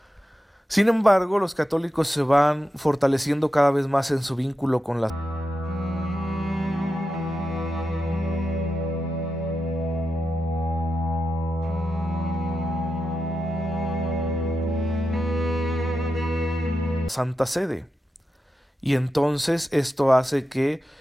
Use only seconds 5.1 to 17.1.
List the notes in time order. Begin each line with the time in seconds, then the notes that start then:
Already playing: E2 E3
5.65 F#3
6.15 G3
7.14 E3
8.11 G3
11.62 F#3
13.12 G3
14.62 A3
15.13 B3
16.14 B3
16.65 A3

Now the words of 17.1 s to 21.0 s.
Santa Sede. Y entonces esto hace que